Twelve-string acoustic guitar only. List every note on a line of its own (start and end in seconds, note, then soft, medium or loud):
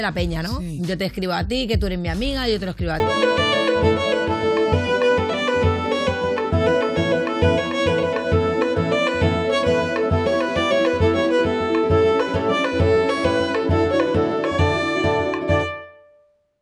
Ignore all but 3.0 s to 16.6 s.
3.08 3.15 D3 medium
3.08 3.15 A3 medium
3.08 3.14 D4 medium
3.08 3.13 E4 medium
3.14 3.31 A3 soft
3.14 3.30 D4 soft
3.14 3.29 E4 medium
3.30 3.37 A3 soft
3.30 3.37 D4 soft
3.30 3.37 E4 soft
3.37 3.52 A2 medium
3.37 3.51 D3 medium
3.37 3.52 A3 medium
3.37 3.53 D4 medium
3.37 3.53 E4 medium
3.52 3.60 D3 medium
3.52 3.60 A3 medium
3.52 3.60 D4 medium
3.52 3.58 E4 medium
3.59 3.75 A3 soft
3.59 3.74 D4 soft
3.59 3.73 E4 medium
3.74 3.81 A3 soft
3.74 3.82 D4 soft
3.74 3.82 E4 soft
3.82 3.97 A2 medium
3.82 3.95 D3 medium
3.82 3.96 A3 medium
3.82 3.97 D4 medium
3.82 3.97 E4 medium
3.96 4.04 D3 medium
3.96 4.05 A3 soft
3.96 4.04 D4 medium
3.96 4.02 E4 medium
4.04 4.20 A3 soft
4.04 4.19 D4 medium
4.04 4.18 E4 medium
4.19 4.27 A3 soft
4.19 4.27 D4 medium
4.19 4.27 E4 medium
4.27 4.42 A2 medium
4.27 4.41 D3 medium
4.27 4.42 A3 medium
4.27 4.43 D4 medium
4.27 4.43 E4 medium
4.42 4.50 D3 soft
4.42 4.50 A3 medium
4.42 4.50 D4 medium
4.42 4.49 E4 medium
4.50 4.66 A3 soft
4.50 4.65 D4 soft
4.50 4.64 E4 medium
4.65 4.73 A3 soft
4.65 4.72 D4 soft
4.65 4.72 E4 medium
4.73 4.85 G3 medium
4.73 4.87 B3 medium
4.73 4.88 D4 medium
4.73 4.88 G4 medium
4.87 4.94 G3 medium
4.87 4.95 B3 medium
4.87 4.94 D4 medium
4.87 4.93 G4 medium
4.95 5.10 B3 soft
4.95 5.09 D4 soft
4.95 5.08 G4 medium
5.09 5.16 B3 soft
5.09 5.17 D4 soft
5.09 5.17 G4 medium
5.16 5.30 G3 medium
5.16 5.31 B3 medium
5.16 5.32 D4 medium
5.16 5.33 G4 medium
5.32 5.39 G3 medium
5.32 5.40 B3 medium
5.32 5.38 D4 medium
5.32 5.37 G4 medium
5.38 5.55 B3 soft
5.38 5.53 D4 soft
5.38 5.52 G4 soft
5.53 5.60 B3 soft
5.53 5.61 D4 soft
5.53 5.61 G4 soft
5.61 5.75 G3 medium
5.61 5.76 B3 medium
5.61 5.77 D4 medium
5.61 5.77 G4 medium
5.76 5.84 G3 medium
5.76 5.84 B3 medium
5.76 5.84 D4 medium
5.76 5.83 G4 medium
5.84 5.99 B3 soft
5.84 5.98 D4 medium
5.84 5.97 G4 medium
5.98 6.06 B3 soft
5.98 6.06 D4 medium
5.98 6.06 G4 medium
6.06 6.20 G3 medium
6.06 6.21 B3 medium
6.06 6.22 D4 medium
6.06 6.23 G4 medium
6.22 6.29 G3 medium
6.22 6.30 B3 medium
6.22 6.29 D4 medium
6.22 6.27 G4 medium
6.29 6.45 B3 soft
6.29 6.44 D4 soft
6.29 6.43 G4 medium
6.44 6.51 B3 soft
6.44 6.52 D4 soft
6.44 6.52 G4 medium
6.52 6.67 A2 medium
6.52 6.64 E3 medium
6.52 6.66 B3 medium
6.52 6.66 C#4 medium
6.52 6.67 E4 medium
6.66 6.74 E3 medium
6.66 6.74 B3 medium
6.66 6.74 C#4 medium
6.66 6.72 E4 medium
6.74 6.89 B3 soft
6.74 6.88 C#4 soft
6.74 6.87 E4 soft
6.88 6.96 B3 soft
6.88 6.96 C#4 soft
6.88 6.96 E4 soft
6.97 7.12 A2 medium
6.97 7.09 E3 medium
6.97 7.11 B3 medium
6.97 7.11 C#4 medium
6.97 7.12 E4 medium
7.11 7.19 E3 medium
7.11 7.19 B3 medium
7.11 7.19 C#4 medium
7.11 7.18 E4 medium
7.19 7.35 B3 soft
7.19 7.34 C#4 soft
7.19 7.32 E4 medium
7.33 7.41 B3 soft
7.33 7.42 C#4 soft
7.33 7.41 E4 soft
7.42 7.57 A2 medium
7.42 7.56 E3 medium
7.42 7.57 B3 medium
7.42 7.57 C#4 medium
7.42 7.58 E4 medium
7.57 7.64 E3 medium
7.57 7.65 B3 medium
7.57 7.64 C#4 medium
7.57 7.63 E4 medium
7.64 7.80 B3 soft
7.64 7.79 C#4 soft
7.64 7.78 E4 medium
7.79 7.87 B3 soft
7.79 7.87 C#4 medium
7.79 7.86 E4 medium
7.87 8.02 A2 medium
7.87 8.01 E3 medium
7.87 8.02 B3 medium
7.87 8.02 C#4 medium
7.87 8.03 E4 medium
8.02 8.09 E3 soft
8.02 8.10 B3 medium
8.02 8.10 C#4 medium
8.02 8.09 E4 medium
8.10 8.25 B3 soft
8.10 8.24 C#4 soft
8.10 8.23 E4 soft
8.24 8.31 B3 soft
8.24 8.31 C#4 soft
8.24 8.31 E4 medium
8.31 8.46 A2 medium
8.31 8.45 E3 medium
8.31 8.46 B3 medium
8.31 8.47 C#4 medium
8.31 8.47 E4 medium
8.46 8.54 E3 medium
8.46 8.54 B3 medium
8.46 8.54 C#4 medium
8.46 8.53 E4 medium
8.54 8.69 B3 soft
8.54 8.68 C#4 soft
8.54 8.67 E4 soft
8.68 8.76 B3 soft
8.68 8.76 C#4 soft
8.68 8.76 E4 soft
8.76 8.91 A2 medium
8.76 8.89 E3 medium
8.76 8.91 B3 medium
8.76 8.91 C#4 medium
8.76 8.92 E4 medium
8.90 8.98 E3 medium
8.90 8.99 B3 medium
8.90 8.98 C#4 medium
8.90 8.97 E4 medium
8.98 9.14 B3 soft
8.98 9.13 C#4 soft
8.98 9.12 E4 medium
9.13 9.21 B3 soft
9.13 9.21 C#4 soft
9.13 9.21 E4 soft
9.21 9.36 A2 medium
9.21 9.35 E3 medium
9.21 9.36 B3 medium
9.21 9.37 C#4 medium
9.21 9.37 E4 medium
9.36 9.44 E3 medium
9.36 9.44 B3 medium
9.36 9.45 C#4 medium
9.36 9.43 E4 medium
9.44 9.60 B3 soft
9.44 9.60 C#4 soft
9.44 9.58 E4 medium
9.60 9.66 B3 soft
9.60 9.67 C#4 medium
9.60 9.67 E4 soft
9.66 9.81 A2 medium
9.66 9.79 E3 medium
9.66 9.80 B3 medium
9.66 9.81 C#4 medium
9.66 9.82 E4 medium
9.81 9.88 E3 medium
9.81 9.89 B3 medium
9.81 9.89 C#4 medium
9.81 9.88 E4 medium
9.89 10.04 B3 soft
9.89 10.03 C#4 soft
9.89 10.02 E4 soft
10.03 10.10 B3 soft
10.03 10.11 C#4 soft
10.03 10.10 E4 medium
10.10 10.24 G3 medium
10.10 10.25 B3 medium
10.10 10.26 E4 medium
10.10 10.26 G4 medium
10.25 10.33 G3 medium
10.25 10.33 B3 medium
10.25 10.33 E4 medium
10.25 10.32 G4 medium
10.33 10.49 B3 soft
10.33 10.48 E4 soft
10.33 10.46 G4 medium
10.48 10.56 B3 soft
10.48 10.56 E4 soft
10.48 10.55 G4 medium
10.56 10.70 G3 medium
10.56 10.71 B3 medium
10.56 10.71 E4 medium
10.56 10.72 G4 medium
10.71 10.78 G3 medium
10.71 10.79 B3 medium
10.71 10.78 E4 medium
10.71 10.77 G4 medium
10.78 10.94 B3 soft
10.78 10.93 E4 medium
10.78 10.92 G4 medium
10.93 11.00 B3 soft
10.93 11.01 E4 soft
10.93 11.01 G4 soft
11.02 11.15 G3 medium
11.02 11.16 B3 medium
11.02 11.16 E4 medium
11.02 11.17 G4 medium
11.16 11.23 G3 soft
11.16 11.24 B3 medium
11.16 11.23 E4 medium
11.16 11.21 G4 medium
11.23 11.39 B3 soft
11.23 11.38 E4 soft
11.23 11.37 G4 medium
11.38 11.44 B3 soft
11.38 11.46 E4 soft
11.38 11.45 G4 medium
11.45 11.59 G3 medium
11.45 11.60 B3 medium
11.45 11.61 E4 medium
11.45 11.61 G4 medium
11.61 11.68 G3 medium
11.61 11.68 B3 medium
11.61 11.68 E4 medium
11.61 11.67 G4 medium
11.68 11.84 B3 soft
11.68 11.83 E4 soft
11.68 11.82 G4 soft
11.83 11.90 B3 soft
11.83 11.90 E4 medium
11.83 11.90 G4 medium
11.90 12.05 A2 medium
11.90 12.03 G3 medium
11.90 12.03 C#4 medium
11.90 12.05 E4 medium
11.90 12.05 G4 medium
12.04 12.12 G3 medium
12.04 12.12 C#4 medium
12.04 12.12 E4 medium
12.04 12.11 G4 medium
12.12 12.28 C#4 soft
12.12 12.27 E4 soft
12.12 12.26 G4 medium
12.27 12.33 C#4 soft
12.27 12.33 E4 soft
12.27 12.33 G4 medium
12.33 12.49 A2 medium
12.33 12.48 G3 medium
12.33 12.49 C#4 medium
12.33 12.49 E4 medium
12.33 12.50 G4 medium
12.49 12.57 G3 medium
12.49 12.57 C#4 medium
12.49 12.56 E4 medium
12.49 12.55 G4 medium
12.56 12.72 C#4 soft
12.56 12.71 E4 soft
12.56 12.70 G4 medium
12.71 12.79 C#4 soft
12.71 12.79 E4 soft
12.71 12.79 G4 soft
12.79 12.94 A2 medium
12.79 12.93 G3 medium
12.79 12.94 C#4 medium
12.79 12.95 E4 medium
12.79 12.95 G4 medium
12.94 13.02 G3 medium
12.94 13.02 C#4 medium
12.94 13.01 E4 medium
12.94 13.00 G4 medium
13.01 13.17 C#4 medium
13.01 13.16 E4 soft
13.01 13.15 G4 medium
13.16 13.23 C#4 soft
13.16 13.23 E4 medium
13.16 13.24 G4 medium
13.23 13.39 A2 medium
13.23 13.38 G3 medium
13.23 13.38 C#4 medium
13.23 13.39 E4 medium
13.23 13.40 G4 medium
13.39 13.47 G3 soft
13.39 13.47 C#4 medium
13.39 13.47 E4 medium
13.39 13.45 G4 medium
13.47 13.63 C#4 soft
13.47 13.62 E4 soft
13.47 13.60 G4 soft
13.61 13.70 C#4 soft
13.61 13.69 E4 soft
13.61 13.69 G4 soft
13.69 13.84 D2 medium
13.69 13.85 A2 medium
13.69 13.83 D3 medium
13.69 13.84 D4 medium
13.69 13.85 E4 medium
13.69 13.85 F#4 medium
13.85 13.92 D3 medium
13.85 13.92 D4 medium
13.85 13.91 E4 medium
13.85 13.91 F#4 medium
13.92 14.07 D3 soft
13.92 14.07 D4 soft
13.92 14.06 E4 soft
13.92 14.05 F#4 medium
14.06 14.14 D3 soft
14.06 14.14 D4 soft
14.06 14.14 E4 soft
14.06 14.14 F#4 medium
14.14 14.29 D2 medium
14.14 14.29 A2 medium
14.14 14.28 D3 medium
14.14 14.29 D4 medium
14.14 14.29 E4 medium
14.14 14.30 F#4 medium
14.29 14.36 D3 medium
14.29 14.37 D4 medium
14.29 14.36 E4 medium
14.29 14.35 F#4 medium
14.36 14.52 D3 soft
14.36 14.51 D4 soft
14.36 14.51 E4 soft
14.36 14.50 F#4 soft
14.51 14.58 D3 soft
14.51 14.58 D4 soft
14.51 14.58 E4 soft
14.51 14.59 F#4 soft
14.58 14.74 D2 medium
14.58 14.74 A2 medium
14.58 14.72 D3 medium
14.58 14.73 D4 medium
14.58 14.74 E4 medium
14.58 14.74 F#4 medium
14.73 14.81 D3 soft
14.73 14.81 D4 medium
14.73 14.81 E4 medium
14.73 14.80 F#4 soft
14.81 14.96 D3 soft
14.81 14.95 D4 soft
14.81 14.95 E4 soft
14.81 14.94 F#4 medium
14.95 15.02 D3 soft
14.95 15.03 D4 medium
14.95 15.03 E4 medium
14.95 15.03 F#4 medium
15.03 15.18 D2 medium
15.03 15.18 A2 medium
15.03 15.16 D3 medium
15.03 15.17 D4 medium
15.03 15.18 E4 medium
15.03 15.18 F#4 medium
15.17 15.25 D3 medium
15.17 15.26 D4 medium
15.17 15.24 E4 medium
15.17 15.24 F#4 medium
15.25 15.42 D3 soft
15.25 15.41 D4 soft
15.25 15.40 E4 soft
15.25 15.39 F#4 soft
15.41 15.48 D3 soft
15.41 15.48 D4 soft
15.41 15.49 E4 soft
15.41 15.48 F#4 medium
15.48 15.60 D2 medium
15.48 15.61 A2 medium
15.48 15.61 D3 medium
15.48 15.61 D4 medium
15.48 15.61 E4 medium
15.48 15.62 F#4 medium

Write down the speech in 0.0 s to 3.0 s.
la peña, ¿no? Yo te escribo a ti, que tú eres mi amiga, yo te lo escribo a